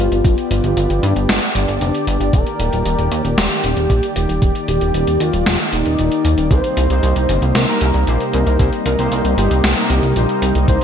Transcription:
Already playing: analog synth pad B3 G4 D5
0.00 soft synth lead F4
0.12 analog synth bass G1, closed hi-hat
0.25 analog synth bass G1, kick, closed hi-hat
0.38 closed hi-hat
0.51 analog synth bass G1, soft synth lead F4, closed hi-hat
0.64 analog synth bass G1, closed hi-hat
0.77 analog synth bass G1, closed hi-hat
0.90 analog synth bass G1, closed hi-hat
1.03 analog synth bass G2, soft synth lead D4, closed hi-hat
1.16 analog synth bass G1, closed hi-hat
1.29 analog synth bass G1, snare, closed hi-hat
1.42 closed hi-hat
1.55 analog synth bass G1, soft synth lead D4, closed hi-hat
1.68 analog synth bass G1, closed hi-hat
1.81 analog synth bass F1, closed hi-hat
1.94 closed hi-hat
2.07 analog synth bass G1, closed hi-hat
2.20 analog synth bass G1, closed hi-hat
2.33 analog synth bass D#1, analog synth pad D#3 A#3, soft synth lead A#4, kick, closed hi-hat
2.47 closed hi-hat
2.60 analog synth bass D#1, closed hi-hat
2.72 analog synth bass D#1, closed hi-hat
2.85 analog synth bass D#1, closed hi-hat
2.99 analog synth bass D#1, closed hi-hat
3.12 analog synth bass D#2, closed hi-hat
3.25 analog synth bass D#1, closed hi-hat
3.38 analog synth bass D#1, soft synth lead G4, snare, closed hi-hat
3.51 closed hi-hat
3.64 analog synth bass D#1, closed hi-hat
3.77 analog synth bass D#1, closed hi-hat
3.90 analog synth bass A#1, kick, closed hi-hat
4.03 closed hi-hat
4.16 analog synth bass D#1, soft synth lead G4, closed hi-hat
4.29 analog synth bass D#1, closed hi-hat
4.42 analog synth bass D#1, kick, closed hi-hat
4.55 closed hi-hat
4.68 analog synth bass D#1, soft synth lead G4, closed hi-hat
4.81 analog synth bass D#1, closed hi-hat
4.94 analog synth bass D#1, closed hi-hat
5.07 analog synth bass D#1, closed hi-hat
5.20 analog synth bass D#2, soft synth lead F4, closed hi-hat
5.33 analog synth bass D#1, closed hi-hat
5.46 analog synth bass D#1, snare, closed hi-hat
5.59 closed hi-hat
5.73 analog synth bass D#1, soft synth lead D#4, closed hi-hat
5.86 analog synth bass D#1, closed hi-hat
5.99 analog synth bass D#1, closed hi-hat
6.12 closed hi-hat
6.25 analog synth bass D#2, closed hi-hat
6.38 analog synth bass D#1, closed hi-hat
6.51 analog synth bass C2, analog synth pad C3 G3 D#4, analog polysynth A#3 D#4 G4 C5, soft synth lead C5, kick, closed hi-hat
6.64 closed hi-hat
6.77 analog synth bass C2, closed hi-hat
6.90 analog synth bass C2, analog polysynth A#3 D#4 G4 C5, closed hi-hat
7.03 analog synth bass C2, closed hi-hat
7.16 analog synth bass C2, closed hi-hat
7.29 analog synth bass G1, analog polysynth A#3 D#4 G4 C5, closed hi-hat
7.42 analog synth bass C2, closed hi-hat
7.55 analog synth bass C2, soft synth lead A#4, snare, closed hi-hat
7.68 analog polysynth A#3 D#4 G4 A#4, closed hi-hat
7.81 analog synth bass C2, closed hi-hat
7.94 analog synth bass C2, closed hi-hat
8.07 analog synth bass A#1, analog polysynth A#3 D#4 G4 C5, closed hi-hat
8.20 closed hi-hat
8.33 analog synth bass C2, soft synth lead A#4, closed hi-hat
8.47 analog synth bass C2, closed hi-hat
8.59 analog synth bass C2, analog polysynth A#3 D#4 G4 C5, kick, closed hi-hat
8.73 closed hi-hat
8.86 analog synth bass C2, soft synth lead A#4, closed hi-hat
8.99 analog synth bass C2, analog polysynth A#3 D#4 G4 C5, closed hi-hat
9.12 analog synth bass C2, closed hi-hat
9.25 analog synth bass C2, closed hi-hat
9.38 analog synth bass G1, analog polysynth A#3 D#4 G4 C5, soft synth lead G4, closed hi-hat
9.51 analog synth bass C2, closed hi-hat
9.64 analog synth bass C2, snare, closed hi-hat
9.77 analog polysynth A#3 D#4 G4 A#4, closed hi-hat
9.90 analog synth bass C2, soft synth lead G4, closed hi-hat
10.03 analog synth bass C2, closed hi-hat
10.16 analog synth bass A#1, analog polysynth A#3 D#4 G4 C5, closed hi-hat
10.29 closed hi-hat
10.42 analog synth bass C2, closed hi-hat
10.55 analog synth bass C2, closed hi-hat
10.68 analog synth bass C2, analog polysynth A#3 D#4 G4 C5, soft synth lead C5, kick, closed hi-hat

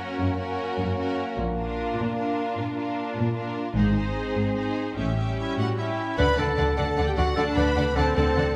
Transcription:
Already playing: french horn section A#3 C#4, viola section C#4, violin section F#4 A#4
0.20 cello section F#2
0.38 viola section C#4, violin section F#4 A#4
0.80 cello section F#2
0.98 viola section C#4, violin section F#4 A#4
1.38 double bass section A#1, cello section A#2, french horn section D4
1.57 viola section D4, violin section F4 A#4
1.98 cello section A#2
2.17 viola section D4, violin section F4 A#4
2.58 cello section A#2
2.77 viola section D4, violin section F4 A#4
3.16 cello section A#2
3.36 viola section D4, violin section F4 A#4
3.75 double bass section G#1, cello section G#2, french horn section G#3 C4, viola section D#4, violin section G#4 C5
3.94 viola section D#4, violin section G#4 C5
4.36 cello section G#2
4.55 viola section D#4, violin section G#4 C5
4.95 double bass section A1, cello section A2, french horn section G3 C#4, viola section C#4, violin section G4 E5
5.16 viola section C#4, violin section G4 E5
5.38 clarinet E4, violin section E5
5.57 cello section A2, clarinet F#4, violin section F#5
5.77 viola section C#4, clarinet E4, violin section G4 E5
6.17 double bass section D2, cello section D3, clarinet B4, violin section D5 F#5 B5
6.36 double bass section D2, cello section D3, clarinet A4, violin section D5 F#5 A5
6.56 double bass section D2, cello section D3, violin section D5 F#5
6.77 double bass section D2, cello section D3, clarinet A4, violin section D5 F#5 A5
6.97 double bass section D2, cello section D3, violin section D5 F#5
7.06 clarinet G4, violin section G5
7.16 double bass section D2, cello section D3, clarinet F#4, violin section D5 F#5
7.36 double bass section D2, cello section D3, viola section D4, clarinet A4, violin section D5 F#5 A5
7.56 double bass section D2, cello section D3, clarinet B4, violin section D5 F#5 B5
7.76 double bass section D2, cello section D3, violin section D5 F#5
7.96 double bass section D2, cello section D3, viola section C4, clarinet A4, violin section D5 F#5 A5
8.16 double bass section D2, cello section D3, clarinet A4, violin section D5 F#5 A5
8.36 double bass section D2, cello section D3, violin section D5 F#5

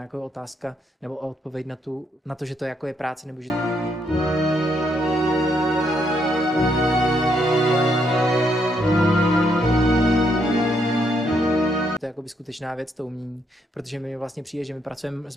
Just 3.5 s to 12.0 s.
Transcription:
Already playing: double bass section A#1, cello section A#2, french horn section F3 D4, viola section F3 D4, clarinet D4, violin section F4 D5 A#5, flute section F6
3.64 clarinet F4
4.06 cello section D#2, double bass section D#2, french horn section F#3 D#4, viola section F#3 D#4, clarinet D#4, violin section F#4 A#4 D#5, flute section F#6
4.54 viola section F#3
4.99 viola section F#4, violin section A#4 A#5
5.41 viola section F#4
5.79 viola section D#4, violin section F#4 A#4 G#5
6.18 violin section F#5
6.55 double bass section B1, cello section B2, viola section D#3 D#4, french horn section F#3 D#4, violin section F#4 F#5
6.94 viola section F#4
7.32 viola section D#3, violin section B4 F5
7.70 violin section C#5
8.06 viola section F#3 F#4, violin section F#4 B4 D#5
8.82 double bass section G#1, cello section G#2, viola section F3 D#4, french horn section F3 D#4, clarinet D#4, violin section F4 B4, flute section F6
9.61 double bass section A#1, cello section A#2, french horn section F#3 D#4, viola section A#3 D#4, clarinet D#4, violin section F#4 A#4 F#5, flute section F#6
10.40 french horn section G#3 D4, viola section A#3 D4, clarinet D4, violin section G#4 A#4 F5, flute section G#6
11.25 double bass section D#2, cello section D#3, french horn section F#3 D#4, viola section A#3 D#4, clarinet D#4, violin section F#4 A#4 D#5, flute section F#6

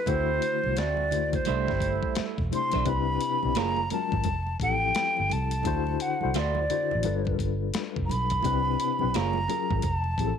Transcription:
Already playing: flute B4
0.06 fingered electric bass D2, tine electric piano D3 A3 E4 F#4 B4, horn section A3 C4 E4, flute C5, kick, closed hi-hat, muted conga, low conga
0.15 tine electric piano C5
0.42 closed hi-hat
0.64 fingered electric bass C2, high conga
0.76 fingered electric bass D2, horn section A3 C4 F#4, flute D5, snare, closed hi-hat, muted conga
0.97 muted conga, high conga
1.11 tine electric piano D3 A3 E4 F#4 C5, closed hi-hat, low conga
1.33 flute C5, kick, closed hi-hat, low conga
1.45 horn section G3 A3 E4, clean electric guitar A3 D4 E4 C5, closed hi-hat, muted conga, high conga
1.49 fingered electric bass C2
1.67 fingered electric bass G1, kick, snare, muted conga
1.80 kick, closed hi-hat, high conga
2.03 kick
2.15 muted fingered electric bass stroke, snare, closed hi-hat, high conga
2.38 fingered electric bass E1, kick, muted conga
2.50 tine electric piano C3 A3 D4 E4 C5, closed hi-hat, high conga
2.55 flute C6
2.72 fingered electric bass B1, clean electric guitar A3 D4 E4 C5, kick, snare, closed hi-hat
2.85 fingered electric bass C2, tine electric piano C3 C4 D4 E4 B4, flute B5, kick, closed hi-hat, muted conga, low conga
3.21 closed hi-hat
3.42 fingered electric bass B1, tine electric piano C3 C4 D4 E4 D5, high conga
3.55 fingered electric bass F#1, clean electric guitar A#3 F4 G#4 C#5, flute A#5, snare, closed hi-hat, muted conga
3.76 muted conga, high conga
3.90 tine electric piano F#3 G#3 C#4 F4 A#4, flute A5, closed hi-hat, low conga
4.12 fingered electric bass G#1, kick, low conga
4.24 fingered electric bass F1, kick, closed hi-hat, muted conga, high conga
4.46 muted conga
4.60 fingered electric bass A1, tine electric piano F3 C4 E4 G4 A4, flute G5, kick, closed hi-hat, high conga
4.95 snare, closed hi-hat, muted conga, high conga
5.17 fingered electric bass G1, muted conga
5.30 fingered electric bass C2, flute A5, closed hi-hat, high conga
5.51 closed hi-hat
5.63 fingered electric bass D2, tine electric piano D3 D4 E4 F#4, kick, closed hi-hat, muted conga, low conga
5.67 tine electric piano C5
5.87 muted conga
6.00 flute F#5, closed hi-hat
6.21 fingered electric bass C2, tine electric piano D3 D4 E4 F#4 C5, high conga
6.34 fingered electric bass D2, clean electric guitar A3 E4 F#4 C5, flute D5, snare, closed hi-hat, muted conga
6.55 muted conga, high conga
6.70 tine electric piano D3 D4 E4 F#4 C5, closed hi-hat, low conga
6.91 fingered electric bass A1, low conga
7.03 tine electric piano G3 D4 F4 A4 B4, closed hi-hat, muted conga, high conga
7.08 fingered electric bass G1
7.25 kick, muted conga
7.39 fingered electric bass G1, kick, closed hi-hat, high conga
7.74 snare, closed hi-hat, muted conga, high conga
7.96 fingered electric bass F1, kick, muted conga
8.06 flute A#5, high conga
8.11 fingered electric bass B1, flute B5, closed hi-hat
8.30 kick, closed hi-hat
8.42 fingered electric bass C2, tine electric piano C3 C4 D4 E4 B4, kick, closed hi-hat, muted conga, low conga
8.65 muted conga
8.80 closed hi-hat
8.99 tine electric piano C3 C4 D4 E4 B4, high conga
9.03 fingered electric bass B1
9.14 fingered electric bass F#1, clean electric guitar A#3 F4 G#4 C#5, flute A#5, snare, closed hi-hat
9.33 muted conga, high conga
9.48 tine electric piano F#3 C#4 F4 G#4 A#4, closed hi-hat, low conga
9.71 fingered electric bass G#1, kick, low conga
9.82 fingered electric bass F1, flute A5, kick, closed hi-hat, muted conga, high conga
10.04 muted conga
10.18 fingered electric bass A1, tine electric piano F3 C4 E4 G4 G#4, kick, closed hi-hat, high conga
10.27 tine electric piano A4

